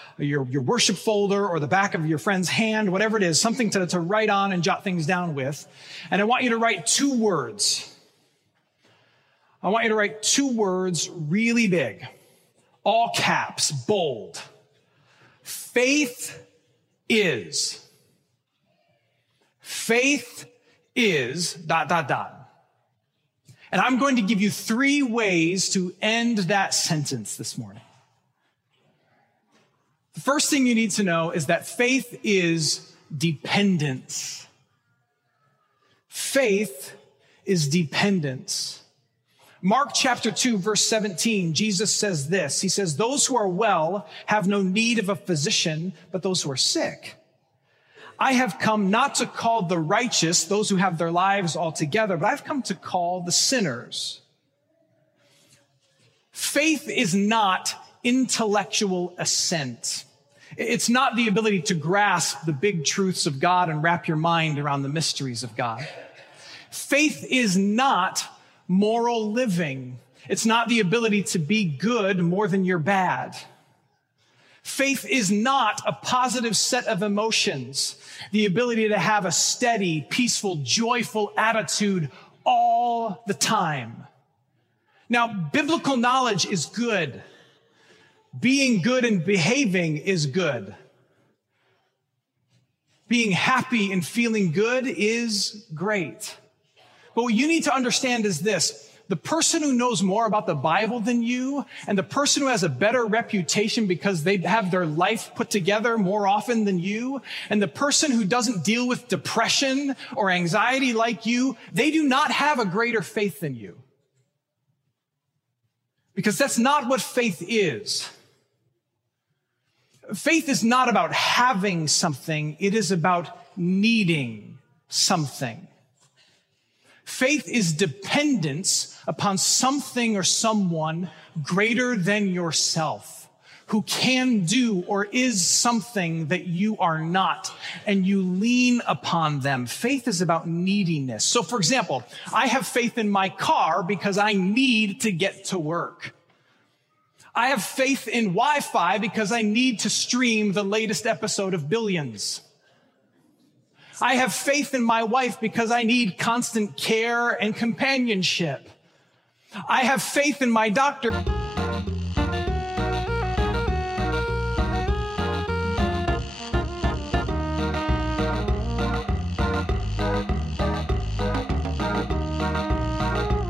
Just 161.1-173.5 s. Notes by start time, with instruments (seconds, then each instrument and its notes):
Already playing: fingered electric bass F2
161.12 alto saxophone F4, short guiro
161.27 fingered electric bass A#1, alto saxophone G#4, bombo low, cowbell, long guiro
161.43 low conga
161.57 fingered electric bass F2, accordion D4 F4 A#4, bombo rim, high conga, short guiro
161.72 high conga, short guiro
161.87 fingered electric bass F2, cowbell, high conga, long guiro
162.17 fingered electric bass F2, accordion D4 F4 A#4, alto saxophone D4, bombo low, bombo rim, high conga, low conga, short guiro
162.32 alto saxophone F4, short guiro
162.47 fingered electric bass D#2, alto saxophone F#4, bombo low, cowbell, high conga, long guiro
162.77 fingered electric bass A#1, accordion D#4 F#4 A#4, bombo rim, high conga, short guiro
162.93 short guiro
163.07 fingered electric bass A#1, alto saxophone A#4, cowbell, high conga, long guiro
163.22 alto saxophone F#4, bombo rim
163.37 fingered electric bass A#1, accordion D#4 F#4 G#4, alto saxophone G#4, bombo low, bombo rim, high conga, short guiro
163.53 alto saxophone A#4, short guiro
163.67 fingered electric bass D#2, alto saxophone F#4, bombo low, cowbell, long guiro
163.98 fingered electric bass A#1, accordion D#4 F#4 A#4, bombo rim, high conga, short guiro
164.12 alto saxophone A#4, short guiro
164.28 fingered electric bass A#1, cowbell, high conga, long guiro
164.57 fingered electric bass A#1, accordion D#4 F#4 A#4, alto saxophone D#4, bombo low, bombo rim, high conga, low conga, short guiro
164.72 alto saxophone F#4, short guiro
164.88 fingered electric bass A#1, alto saxophone G#4, bombo low, cowbell, high conga, long guiro
165.18 fingered electric bass F2, accordion D4 F4 A#4, alto saxophone G#4, bombo rim, high conga, short guiro
165.33 short guiro
165.48 fingered electric bass F2, alto saxophone A#4, cowbell, high conga, long guiro
165.63 high conga
165.78 fingered electric bass F2, accordion D4 F4 G#4, alto saxophone F4, bombo low, bombo rim, high conga, low timbale, short guiro
165.92 short guiro
166.07 fingered electric bass A#1, alto saxophone F4, accordion F4 G#4 A#4, bombo low, low conga, high timbale, long guiro
166.39 trombone A#3
166.53 fingered electric bass A#1, trombone D#4, accordion F4 G#4 A#4, alto saxophone F4, bombo low, low conga, high timbale, long guiro
166.68 trombone F4
166.83 fingered electric bass A#1, trombone D#4, accordion F4 G#4 A#4, alto saxophone F4, bombo low, low conga, high timbale, long guiro
166.98 trombone D4
167.13 fingered electric bass A#1, trombone D4, accordion F4 G#4 A#4, alto saxophone F4, bombo low, low conga, high timbale, long guiro
167.28 fingered electric bass D#2, trombone D#4, bombo low, bombo rim, cowbell, long guiro
167.58 accordion D#4 F#4 A#4, bombo rim, high conga, short guiro
167.73 trombone D#4, bombo rim, high conga, short guiro
167.88 fingered electric bass A#1, bombo low, bombo rim, cowbell, low conga, long guiro
168.18 fingered electric bass A#1, accordion D#4 F#4 A#4, bombo rim, high conga, low timbale, short guiro
168.33 trombone G#3, bombo rim, short guiro
168.48 fingered electric bass A#1, bombo low, bombo rim, cowbell, long guiro
168.64 trombone A#3
168.78 accordion D4 F4 A#4, bombo rim, high conga, short guiro
168.94 bombo rim, short guiro
169.08 fingered electric bass F2, bombo low, bombo rim, cowbell, low conga, long guiro
169.38 fingered electric bass F2, accordion D4 F4 A#4, bombo low, bombo rim, high conga, low conga, short guiro
169.54 bombo rim, short guiro
169.69 fingered electric bass G#1, bombo low, bombo rim, cowbell, long guiro
169.98 accordion D#4 G#4 B4, bombo rim, high conga, short guiro
170.14 bombo rim, high conga, short guiro
170.29 fingered electric bass D#2, bombo low, bombo rim, cowbell, low conga, long guiro
170.59 fingered electric bass D#2, accordion D#4 G#4 D5, bombo low, bombo rim, high conga, low timbale, short guiro
170.74 bombo rim, short guiro
170.89 fingered electric bass G#1, bombo low, bombo rim, cowbell, low conga, long guiro
171.19 accordion D#4 G#4 B4, bombo rim, high conga, short guiro
171.34 bombo rim, high timbale, short guiro
171.49 fingered electric bass D#2, bombo low, bombo rim, cowbell, low conga, high timbale, long guiro
171.65 high timbale
171.79 fingered electric bass A#1, accordion D#4 G#4 A#4, bombo rim, high conga, low timbale, short guiro
171.95 trombone D4, bombo rim, low timbale, short guiro
172.10 fingered electric bass D#2, trombone D#4, bombo low, bombo rim, cowbell, long guiro
172.39 accordion D#4 F#4 A#4, bombo rim, high conga, short guiro
172.54 trombone D#4, bombo rim, high conga, short guiro
172.70 fingered electric bass A#1, bombo low, bombo rim, cowbell, low conga, long guiro
173.00 fingered electric bass A#1, accordion D#4 F#4 A#4, bombo rim, high conga, low conga, short guiro
173.14 trombone G#4, bombo rim, short guiro
173.30 fingered electric bass A#1, bombo low, bombo rim, cowbell, long guiro
173.44 trombone F4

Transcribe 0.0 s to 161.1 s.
your, your worship folder or the back of your friend's hand, whatever it is, something to, to write on and jot things down with. And I want you to write two words. I want you to write two words really big all caps, bold. Faith is. Faith is dot, dot, dot. And I'm going to give you three ways to end that sentence this morning. The first thing you need to know is that faith is dependence. Faith is dependence. Mark chapter 2 verse 17, Jesus says this. He says, those who are well have no need of a physician, but those who are sick. I have come not to call the righteous, those who have their lives all together, but I've come to call the sinners. Faith is not intellectual assent. It's not the ability to grasp the big truths of God and wrap your mind around the mysteries of God. Faith is not moral living. It's not the ability to be good more than you're bad. Faith is not a positive set of emotions, the ability to have a steady, peaceful, joyful attitude all the time. Now, biblical knowledge is good. Being good and behaving is good. Being happy and feeling good is great. But what you need to understand is this. The person who knows more about the Bible than you and the person who has a better reputation because they have their life put together more often than you and the person who doesn't deal with depression or anxiety like you, they do not have a greater faith than you. Because that's not what faith is. Faith is not about having something. It is about needing something. Faith is dependence upon something or someone greater than yourself who can do or is something that you are not and you lean upon them. Faith is about neediness. So for example, I have faith in my car because I need to get to work. I have faith in Wi-Fi because I need to stream the latest episode of Billions. I have faith in my wife because I need constant care and companionship. I have faith in my doctor